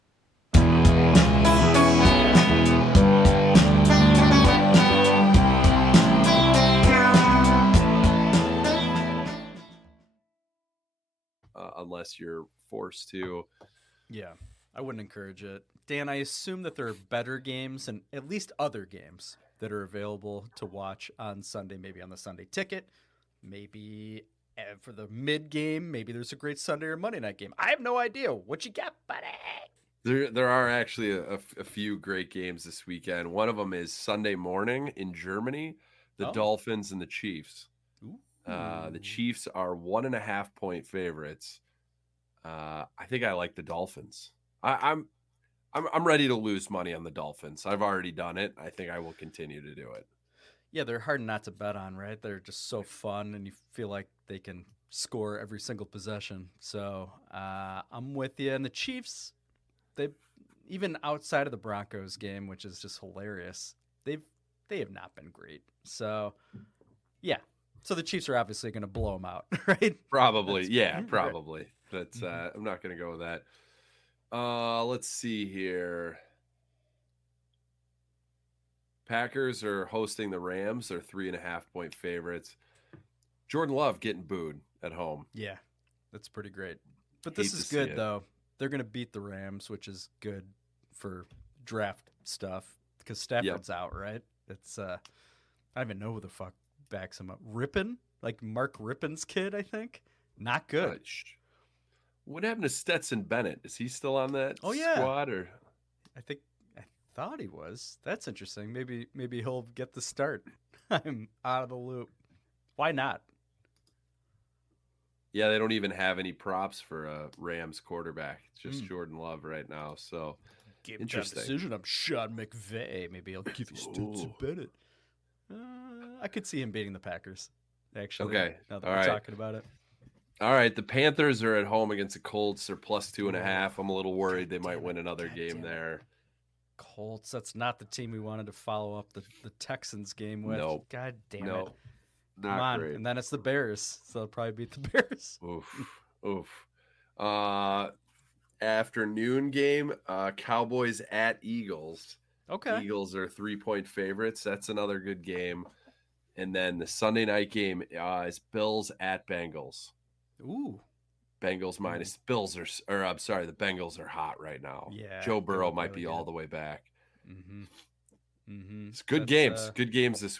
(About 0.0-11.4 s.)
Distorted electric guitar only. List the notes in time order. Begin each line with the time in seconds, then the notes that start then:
0.54 E2 B2 E3
2.05 B2 E3
2.09 E2
2.34 E2 B2 E3
2.95 G2 D3 G3
4.43 G2 D3 G3
4.73 G2 D3 G3
5.33 C3 G3 C4
6.83 C3 G3 C4
7.12 C3 G3 C4
7.72 A2 E3
7.77 A3
9.22 A2 E3 A3
9.53 A2 E3 A3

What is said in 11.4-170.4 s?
uh, unless you're forced to. Yeah, I wouldn't encourage it. Dan, I assume that there are better games and at least other games that are available to watch on Sunday, maybe on the Sunday ticket, maybe uh, for the mid game, maybe there's a great Sunday or Monday night game. I have no idea. What you got, buddy? There, there are actually a few great games this weekend. One of them is Sunday morning in Germany, the Oh. Dolphins and the Chiefs. Uh, the Chiefs are one and a half point favorites. Uh, I think I like the Dolphins. I, I'm, I'm, I'm ready to lose money on the Dolphins. I've already done it. I think I will continue to do it. Yeah, they're hard not to bet on, right? They're just so fun, and you feel like they can score every single possession. So uh, I'm with you. And the Chiefs, they even outside of the Broncos game, which is just hilarious, they've they have not been great. So yeah, so the Chiefs are obviously going to blow them out, right? Probably, That's- yeah, right. probably. But uh, I'm not going to go with that. Uh, let's see here. Packers are hosting the Rams. They're three and a half point favorites. Jordan Love getting booed at home. Yeah, that's pretty great. But this Hate is good though. They're going to beat the Rams, which is good for draft stuff because Stafford's out, right? It's uh, I don't even know who the fuck backs him up. Rypien, like Mark Rypien's kid, I think. Not good. Uh, What happened to Stetson Bennett? Is he still on that Oh, yeah. squad or I think I thought he was. That's interesting. Maybe maybe he'll get the start. I'm out of the loop. Why not? Yeah, they don't even have any props for a Rams quarterback. It's just Hmm. Jordan Love right now. So time interesting. decision. I'm Sean McVay. Maybe I'll give you Stetson Bennett. Uh, I could see him beating the Packers. Actually, Okay. Now that All we're right. talking about it. All right, the Panthers are at home against the Colts. They're plus two and a Oh, half. I'm a little worried they might win another game there. Colts. That's not the team we wanted to follow up the, the Texans game with. Nope. God damn No, it. not Come on. great. And then it's the Bears. So they'll probably beat the Bears. Oof, oof. Uh, afternoon game, uh, Cowboys at Eagles. Okay. Eagles are three point favorites. That's another good game. And then the Sunday night game uh, is Bills at Bengals. Ooh. Bengals minus Bills are, or I'm sorry, the Bengals are hot right now. Yeah, Joe Burrow might really be all the way back. Mm-hmm. Mm-hmm. It's good That's, games. uh, good games this